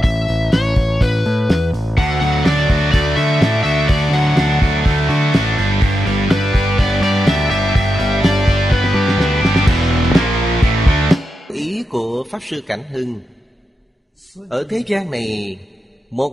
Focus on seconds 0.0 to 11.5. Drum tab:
CC |----------------|----------------|----------------|----------------|
HH |o-o-o-o-o-o-o-o-|o-o-o-o-o-o-o-o-|o-o-o-o-o-o-o-o-|o-o-o-o-o-o-o-o-|
SD |----o-------o---|----o-------o---|----o-------o---|----o-------o---|
BD |o-----o-o-------|o-----o-o-------|o-----o-o-------|o-----o-o-------|

CC |----------------|x---x---x---x---|
HH |o-o-o-o---------|----------------|
SD |----o---oo-oo-oo|---oo-------o---|
BD |o-----o-o-------|o-------o-o-----|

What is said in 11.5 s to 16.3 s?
ý của Pháp Sư Cảnh Hưng, Ở thế gian này, Một